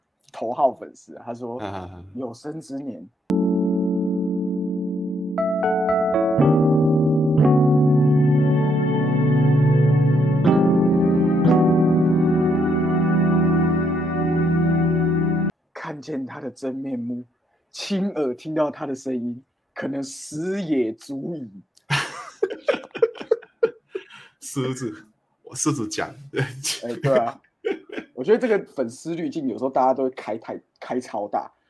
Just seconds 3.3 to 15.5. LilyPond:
<<
  \new Staff \with { instrumentName = "Tine electric piano" } { \time 4/4 \key e \dorian \tempo 4 = 59 r2 e''16 <a' fis''>16 e''16 <e' cis''>8 r8. | r1 | r1 | }
  \new Staff \with { instrumentName = "Tine electric piano" } { \time 4/4 \key e \dorian <fis a cis' e' a'>2. <d ees bes c' d' g'>4 | <d a b cis' fis'>2. <f g aes c' ees' g'>4 | <e g b d' fis'>1 | }
  \new Staff \with { instrumentName = "Ambient pad" } { \clef bass \time 4/4 \key e \dorian r1 | <b, d fis cis' a'>2. r4 | <e, e g d' fis'>1 | }
>>